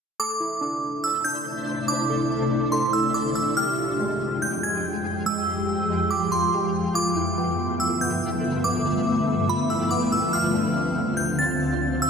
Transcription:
0.19 ambient pad C3 A3 D4 E4, synth texture E4 C5 D5 A5, synth keys A4, synth bell D6
0.40 synth keys E4
0.61 synth keys D4
1.04 synth bell E6
1.24 synth keys D4, synth bell G6
1.88 synth keys D4, synth bell D6
2.10 synth keys A4
2.52 synth keys D4
2.72 synth keys A4, synth bell C6
2.93 synth keys E4, synth bell E6
3.14 synth keys D4, synth bell D6
3.35 synth bell E6
3.57 ambient pad F2 F3 G#3 G5, synth texture F4 G#4 G5, synth keys G4, synth bell F6
3.78 synth keys F4
4.00 synth keys G#3
4.42 synth bell G6
4.63 synth keys G#3, synth bell G#6
5.26 synth keys G#3, synth bell E6
5.47 synth keys G4
5.90 synth keys G#3
6.11 synth keys G4, synth bell D6
6.32 synth keys F4, synth bell C6
6.53 synth keys G#3
6.94 ambient pad G2 D3 A3 B3 E5, synth keys F4, synth texture A4 B4 E5, synth bell D6
7.16 synth keys E4
7.38 synth keys B3
7.80 synth bell E6
8.01 synth keys B3, synth bell G6
8.64 synth keys B3, synth bell D6
8.86 synth keys F4
9.28 synth keys B3
9.49 synth keys F4, synth bell B5
9.70 synth keys E4, synth bell E6
9.91 synth keys B3, synth bell D6
10.12 synth bell E6
10.33 ambient pad D2 C4 F4, synth texture D4 C5 F5, synth keys F4, synth bell F6
10.54 synth keys D4
10.76 synth keys C4
11.17 synth bell G6
11.39 synth keys C4, synth bell A6
12.02 synth keys C4, synth bell E6

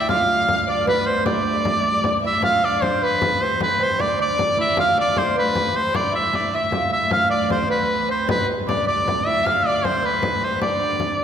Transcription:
Already playing: viola da gamba D2
0.00 fiddle G5
0.08 lute F4, fiddle F5, shawm F5, frame drum
0.29 frame drum
0.48 frame drum
0.67 lute D4, fiddle D5, shawm D5
0.87 lute B3, fiddle B4, shawm B4, frame drum
1.06 shawm C5, fiddle C5, frame drum
1.25 lute D4, shawm D5, fiddle D5, frame drum
1.34 fiddle E5
1.42 fiddle D5
1.49 fiddle E5
1.56 fiddle D5
1.64 fiddle E5, frame drum
1.72 fiddle D5
1.79 fiddle E5
1.85 fiddle D5, frame drum
2.04 frame drum
2.23 lute E4, fiddle E5, shawm E5
2.42 viola da gamba D2, lute F4, fiddle F5, shawm F5, frame drum
2.64 lute D4, shawm D5
2.82 fiddle C5, shawm C5, frame drum
3.02 lute B3, fiddle B4, shawm B4, frame drum
3.22 fiddle B4, frame drum
3.42 lute C4, fiddle C5, shawm C5, frame drum
3.59 lute B3, fiddle B4, shawm B4, frame drum
3.80 lute C4, fiddle C5, shawm C5
3.99 lute D4, fiddle D5, shawm D5, frame drum
4.19 lute D4, fiddle D5, shawm D5, frame drum
4.38 lute D4, frame drum
4.58 lute E4, shawm E5, frame drum
4.77 lute F4, fiddle F5, shawm F5, frame drum
4.98 lute D4, fiddle D5, shawm D5
5.16 fiddle C5, shawm C5, frame drum
5.30 fiddle C5
5.36 lute B3, fiddle B4, shawm B4, frame drum
5.55 frame drum
5.74 lute C4, fiddle C5, shawm C5, frame drum
5.93 lute D4, fiddle D5, shawm D5, frame drum
6.12 lute E4, fiddle E5, shawm E5, frame drum
6.33 shawm D5, frame drum
6.52 lute E4, fiddle E5, shawm E5
6.71 lute F4, frame drum
6.90 lute E4, fiddle E5, shawm E5
7.10 viola da gamba D2, lute F4, fiddle F5, shawm F5, frame drum
7.29 lute D4, shawm D5, fiddle D5
7.49 lute C4, fiddle C5, shawm C5, frame drum
7.69 lute B3, fiddle B4, shawm B4, frame drum
8.08 lute C4, fiddle C5, shawm C5, frame drum
8.29 lute B3, fiddle B4, shawm B4, frame drum
8.67 lute D4, fiddle D5, shawm D5, frame drum
8.86 lute D4, fiddle D5, shawm D5, frame drum
9.06 lute D4, fiddle D5, frame drum
9.25 lute E4, fiddle E5, shawm E5, frame drum
9.45 lute F4, fiddle F5, shawm F5, frame drum
9.65 fiddle D5, shawm D5
9.84 lute C4, fiddle C5, shawm C5, frame drum
10.02 lute B3, fiddle B4, shawm B4, frame drum
10.22 lute B3, frame drum
10.41 lute C4, shawm C5, frame drum
10.61 lute D4, fiddle D5, shawm D5, frame drum
11.00 frame drum

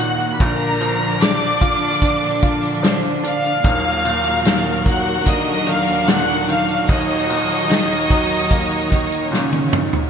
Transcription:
Already playing: grand piano D#1 D#2 A#2 F#3 A#3, string section D#2 D#3 F#4, cello section A#2 A#3, violin section F#5 F#6
0.00 grand piano D#3, closed hi-hat
0.20 closed hi-hat
0.34 violin section B5
0.40 grand piano A#1 A#2, string section A#2 F3 D4, cello section D3 D4, violin section A#4 A#5, kick, closed hi-hat
0.81 grand piano F3, closed hi-hat
1.21 grand piano D4, violin section D5 D6, snare, closed hi-hat
1.61 grand piano F4, kick, closed hi-hat
2.02 grand piano D4, kick, closed hi-hat
2.42 grand piano F4, kick, closed hi-hat
2.63 closed hi-hat
2.83 grand piano F3, snare, closed hi-hat
3.23 grand piano D4, violin section F5 F6, closed hi-hat
3.44 closed hi-hat
3.64 grand piano D#1 D#2, string section D#2 F#3 F#4 A#4, cello section A#2 A#3, kick, closed hi-hat
4.05 grand piano A#2, closed hi-hat
4.45 grand piano D#3, snare, closed hi-hat
4.86 grand piano F#3, violin section F#5 F#6, kick, closed hi-hat
5.26 cello section D3 D4, grand piano A#3, violin section D#5 D#6, kick, closed hi-hat
5.67 grand piano D#3, violin section F5 F6, closed hi-hat
5.87 closed hi-hat
6.08 grand piano A#2, violin section F#5 F#6, snare, closed hi-hat
6.48 grand piano D#3, violin section F5 F6, closed hi-hat
6.68 closed hi-hat
6.88 grand piano D#1 D#2, string section D#2 C#5, cello section D#3 D#4, violin section D#5 D#6, kick, closed hi-hat
7.30 grand piano A#2, closed hi-hat
7.69 grand piano D#3, snare, closed hi-hat
8.10 grand piano F#3, kick, closed hi-hat
8.51 grand piano A#3, kick, closed hi-hat
8.91 grand piano D#3, kick, closed hi-hat
9.12 closed hi-hat
9.32 grand piano A#2, cello section C#3 C#4, snare
9.53 high tom
9.72 grand piano D#3, mid tom
9.93 floor tom

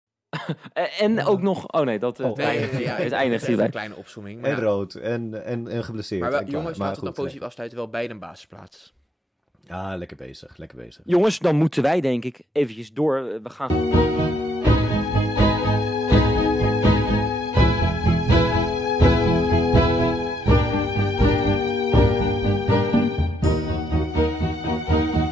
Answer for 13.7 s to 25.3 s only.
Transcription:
Already playing: french horn section A#3 F#4, violin section F#5
13.92 double bass section D#2, cello section D#2, viola section D#4, violin section A#4, taiko
14.17 double bass section D#2, cello section D#2, viola section D#4, violin section D#4
14.65 double bass section G#1, cello section G#2, french horn section B3 G#4, viola section D#4, violin section B4 G#5, taiko
14.89 double bass section G#1, cello section G#2, viola section D#4, violin section D#4
15.14 double bass section G#1, cello section G#2, viola section D#4, violin section G#4
15.38 double bass section G#1, cello section G#2, viola section D#4, violin section B4, taiko
15.63 double bass section G#1, cello section G#2, violin section D#4, viola section D#4
16.11 double bass section G#1, cello section G#2, viola section D#4, violin section B4, taiko
16.35 double bass section G#1, cello section G#2, violin section D#4, viola section D#4
16.59 double bass section G#1, cello section G#2, viola section D#4, violin section G#4
16.83 double bass section G#1, cello section G#2, viola section D#4, violin section B4, taiko
17.07 double bass section G#1, cello section G#2, violin section D#4, viola section D#4
17.56 double bass section E1, cello section E2, french horn section B3 G#4, viola section E4, violin section B4 G#5, taiko
17.80 double bass section E1, cello section E2, violin section E4, viola section E4
18.05 double bass section E1, cello section E2, viola section E4, violin section G#4
18.28 double bass section E1, cello section E2, viola section E4, violin section B4, taiko
18.53 double bass section E1, cello section E2, violin section E4, viola section E4
19.01 double bass section E1, cello section E2, viola section E4, violin section B4, taiko
19.25 double bass section E1, cello section E2, violin section E4, viola section E4
19.50 double bass section E1, cello section E2, viola section E4, violin section G#4
19.74 double bass section E1, cello section E2, viola section E4, violin section B4, taiko
19.99 double bass section E1, cello section E2, violin section E4, viola section E4
20.47 double bass section G1, cello section G2, french horn section A#3 G4, viola section D4, violin section A#4 G5, taiko
20.72 double bass section G1, cello section G2, violin section D4, viola section D4
20.95 double bass section G1, cello section G2, viola section D4, violin section G4
21.19 double bass section G1, cello section G2, viola section D4, violin section A#4, taiko
21.45 double bass section G1, cello section G2, violin section D4, viola section D4
21.93 double bass section G1, cello section G2, viola section D4, violin section A#4, taiko
22.19 double bass section G1, cello section G2, viola section D4, violin section D4
22.44 double bass section G1, cello section G2, viola section D4, violin section G4
22.68 double bass section G1, cello section G2, viola section D4, violin section A#4, taiko low-mid
22.92 double bass section G1, cello section G2, violin section D4, viola section D4, taiko high
23.18 taiko low
23.42 double bass section D#2, cello section D#2, timpani D#3, viola section D#4, violin section A#4 F#5, taiko, triangle
23.66 double bass section D#2, cello section D#2, viola section D#4, violin section F#4
23.90 double bass section D#2, cello section D#2, french horn section A#3 F#4, viola section D#4, violin section D#4
24.15 double bass section D#2, cello section D#2, viola section D#4, violin section A#4
24.40 double bass section D#2, cello section D#2, viola section D#4, violin section F#4
24.64 double bass section D#2, cello section D#2, french horn section A#3 F#4, viola section D#4, violin section D#4
24.89 double bass section D#2, cello section D#2, viola section D#4, violin section A#4
25.13 double bass section D#2, cello section D#2, viola section D#4, violin section F#4

